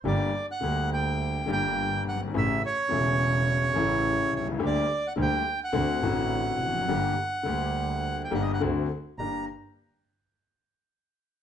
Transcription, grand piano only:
\new Staff \with { instrumentName = "Grand piano" } { \clef bass \time 4/4 \key g \minor \tempo 4 = 105 << { <g,, g, d g bes g'>8 r8 <d, d g bes g'>4. <g,, g, d g bes g'>4. | <a,, a, cis e a e'>8 r8 <e,, e, cis e a e'>4. <a,, a, cis e a e'>4. | <d, d g bes g'>8 r8 <d, d g bes g'>8 r8 <d, d a c' fis'>8 <a,, a, d a c' fis'>4. | <g,, g, d g bes g'>8 r8 <d, d g bes g'>4. <g,, g, d g bes g'>8 <d, d a c' fis'>8 r8 |
<g, bes d' g'>8 r2. r8 | } \\ { r2. r8 r32 fis,,32 g,,32 aes,,32 | r2. r8 r32 b,,32 c,32 cis,32 | r2. r8 r32 e,32 f,32 fis,32 | r1 |
r1 | } >> }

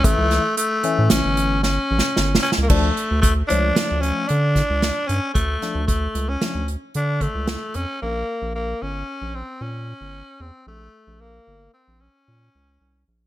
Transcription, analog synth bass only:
\new Staff \with { instrumentName = "Analog synth bass" } { \clef bass \time 5/4 \key d \minor \tempo 4 = 113 a,,16 cis,8 r4 a,16 a,,16 g,,4~ g,,16 a,,16 r16 g,,8 r16 cis,16 | d,8 r16 d,8. cis,8 r16 d,8 r16 d8. cis,8 r16 g,16 r16 | d,8 r16 d,8. cis,8 r16 d,8 r16 d8. cis,8 r16 f,16 r16 | bes,,8 r16 bes,,8. g,,8 r16 bes,,8 r16 bes,8. g,,8 r16 e,16 r16 |
bes,,8 r16 bes,,8. g,,8 r16 bes,,8 r16 bes,8 des,8 c,8 bes,,8 | }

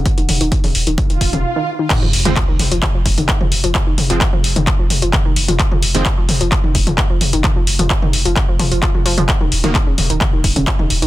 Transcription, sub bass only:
\new Staff \with { instrumentName = "Sub bass" } { \clef bass \time 4/4 \key ees \dorian \tempo 4 = 130 r16 ees,,16 ees,,16 ees,,16 r16 ees,,16 ees,,16 ees,,16 r16 ees,,16 ees,,16 ees,,16 r4 | r16 f,,16 f,,16 f,,16 r16 f,,16 f,,16 f,,16 r16 f,,16 f,,16 f,,16 r16 f,,16 f,,16 f,,16 | r16 f,,16 f,,16 f,,16 r16 f,,16 f,,16 f,,16 r16 f,,16 f,,16 f,,16 r16 f,,16 f,,16 f,,16 | r16 f,,16 f,,16 f,,16 r16 f,,16 f,,16 f,,16 r16 f,,16 f,,16 f,,16 r16 f,,16 f,,16 f,,16 |
r16 f,,16 f,,16 f,,16 r16 f,,16 f,,16 f,,16 r16 f,,16 f,,16 f,,16 r16 f,,16 f,,16 f,,16 | r16 ees,,16 ees,,16 ees,,16 r16 ees,,16 ees,,16 ees,,16 r16 ees,,16 ees,,16 ees,,16 r16 ees,,16 ees,,16 ees,,16 | }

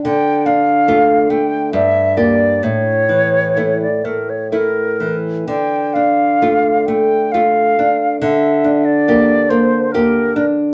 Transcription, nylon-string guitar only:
\new Staff \with { instrumentName = "Nylon-string guitar" } { \time 3/4 \key d \minor \tempo 4 = 68 d8 d'8 <a f'>8 a8 g,8 <bes g'>8 | a,8 e8 <a e'>8 a8 <a e'>8 e8 | d8 d'8 <a f'>8 a8 <a f'>8 d'8 | d8 d'8 <bes g'>8 bes8 <bes g'>8 d'8 | }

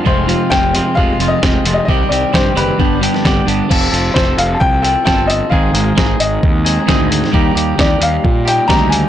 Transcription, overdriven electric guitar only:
\new Staff \with { instrumentName = "Overdriven electric guitar" } { \time 4/4 \key f \dorian \tempo 4 = 132 <f, c f aes c' f'>8 <f, c f aes c' f'>8 <f, c f aes c' f'>8 <f, c f aes c' f'>8 <f, c f aes c' f'>8 <f, c f aes c' f'>8 <f, c f aes c' f'>8 <f, c f aes c' f'>8 | <c ees g c' g'>8 <c ees g c' g'>8 <c ees g c' g'>8 <c ees g c' g'>8 <g, d g b d' g'>8 <g, d g b d' g'>8 <g, d g b d' g'>8 <g, d g b d' g'>8 | <f c' f' a'>8 <c' f' a'>8 <f c' f' a'>4. <c' f' a'>8 <f c' f' a'>8 <c' f' a'>8 | <aes, ees aes c' ees' aes'>8 <aes c' ees' aes'>8 <aes c' ees' aes'>4. <aes c' ees' aes'>8 <aes, ees aes c' ees' aes'>8 <aes c' ees' aes'>8 |
<ees g bes ees' g'>8 <bes ees' g'>8 <g bes ees' g'>4. <bes ees' g'>8 <ees g bes ees' g'>8 <bes ees' g'>8 | }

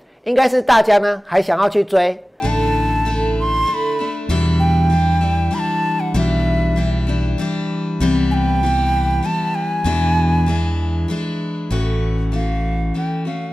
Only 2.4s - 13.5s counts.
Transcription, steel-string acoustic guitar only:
\new Staff \with { instrumentName = "Steel-string acoustic guitar" } { \time 3/4 \key e \minor \tempo 4 = 97 <d a d' e'>4 <d a d' e'>4 <d a d' e'>8 <a d' e'>8 | <e, b, e g d' e'>4 <e g d' e'>8 <e g d' e'>8 <e g d' e'>4 | <e, b, e g d' e'>4 <e g d' e'>8 <e g d' e'>8 <e g d' e'>4 | <c e g b e'>4 <e g b e'>4 <e g b e'>4 |
<e, b, e gis d' e'>4 <e gis d' e'>4 <e gis d' e'>4 | \key a \mixolydian <a, e a cis' fis'>4 <e a cis' fis'>4 <e a cis'>8 <a cis' fis'>8 | }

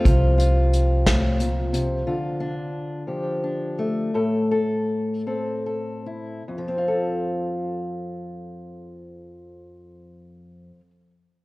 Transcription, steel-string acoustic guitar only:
\new Staff \with { instrumentName = "Steel-string acoustic guitar" } { \time 6/8 \key f \major \tempo 4. = 52 << { <c' f'>8 f'2~ f'8 | f'8 d'4 g'8 d'8 a8 | a'8 a'4 a'8 a'8 e'8 | <f c' f' a'>2.~ |
<f c' f' a'>2. | } \\ { c4. a,8 bes,8 c8 | d4. f4. | a,4. c'4. | f,2.~ |
f,2. | } >> }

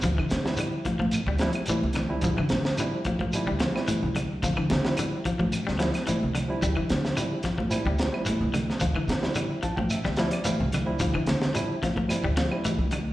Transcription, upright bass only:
\new Staff \with { instrumentName = "Upright bass" } { \clef bass \time 4/4 \key d \minor \tempo 4 = 109 d,16 d16 d8 r4 r16 d,8 r8 c,8 r16 | d,16 d16 d8 r4 r16 d,8 r8 c,8 r16 | d,16 d16 d8 r4 r16 d,8 r8 c,8 r16 | d,16 d16 d8 r4 r16 d,8 r8 c,8 r16 |
d,16 d16 d8 r4 r16 d,8 r8 c,8 r16 | d,16 d16 d8 r4 r16 d,8 r8 c,8 r16 | }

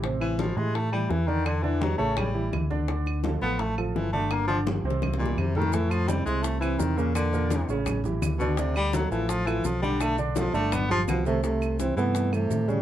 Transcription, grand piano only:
\new Staff \with { instrumentName = "Grand piano" } { \time 4/4 \key a \minor \tempo 4 = 168 <c c' c''>4 <e e' g'>8 <e e' g'>4 <e e' g'>4 <d d' d''>8~ | <d d' d''>8 <d d' d''>8 <g g' b'>8 <cis cis' cis''>4 <e e' g'>4 <d d' d''>8 | <d d' d''>4 <f f' a'>8 <f f' a'>4 <f f' a'>4 <d d' d''>8~ | <d d' d''>8 <d d' d''>8 <f f' g'>8 <c c' c''>4 <e e' g'>4 <a, a a'>8 |
<a, a a'>4 <c c' e'>8 <c c' e'>4 <c c' e'>4 <bes, bes bes'>8~ | <bes, bes bes'>8 <bes, bes bes'>8 <d d' e'>8 <cis cis' cis''>4 <e e' g'>4 <d d' d''>8 | <d d' d''>4 <f f' a'>8 <f f' a'>4 <f f' a'>4 <d d' d''>8~ | <d d' d''>8 <d d' d''>8 <f f' a'>8 <d d' d''>4 <f f' g'>4 <c c' c''>8 |
\key c \major <c c' c''>4 <e e' g'>8 <c a a'>4 <e e' g'>4 <des des' des''>8 | }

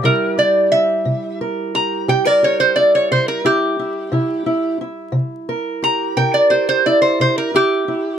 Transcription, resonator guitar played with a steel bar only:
\new Staff \with { instrumentName = "Resonator guitar played with a steel bar" } { \time 12/8 \key c \major \tempo 4. = 59 bes'8 d''8 e''4 r8 bes''8 g''16 d''16 cis''16 c''16 d''16 cis''16 c''16 bes'16 g'4~ | g'4 r4. bes''8 g''16 d''16 c''16 c''16 d''16 c''16 c''16 bes'16 g'4 | }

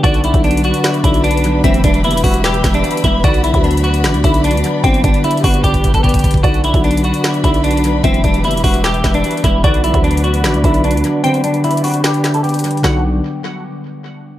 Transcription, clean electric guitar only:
\new Staff \with { instrumentName = "Clean electric guitar" } { \time 4/4 \key b \minor \tempo 4 = 150 fis'8 e'8 d'8 fis'4 e'8 d'4 | c'8 d'8 e'8 fis'8 g'8. d'8. e'8 | fis'8 e'8 d'8 fis'4 e'8 d'4 | c'8 d'8 e'8 fis'8 g'8. a'16 g'4 |
fis'8 e'8 d'8 fis'4 e'8 d'4 | c'8 d'8 e'8 fis'8 g'8. d'8. e'8 | fis'8 e'8 d'8 fis'4 e'8 d'4 | c'8 d'8 e'8 fis'8 g'8. a'16 g'4 |
fis'8 r2. r8 | }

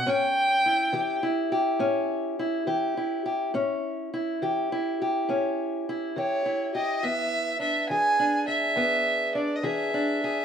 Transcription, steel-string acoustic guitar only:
\new Staff \with { instrumentName = "Steel-string acoustic guitar" } { \time 12/8 \key a \mixolydian \tempo 4. = 69 << { cis'4 e'8 g'8 e'8 g'8 cis'4 e'8 g'8 e'8 g'8 | cis'4 e'8 g'8 e'8 g'8 cis'4 e'8 g'8 e'8 g'8 | b4 d'8 gis'8 d'8 gis'8 b4 d'8 gis'8 d'8 gis'8 | } \\ { a,4 r8 e4 r8 a,4 r8 e4 r8 | a,4 r8 e4 r8 a,4 r8 e4 r8 | e,4 r8 e4 r8 e,4 r8 e4 r8 | } >> }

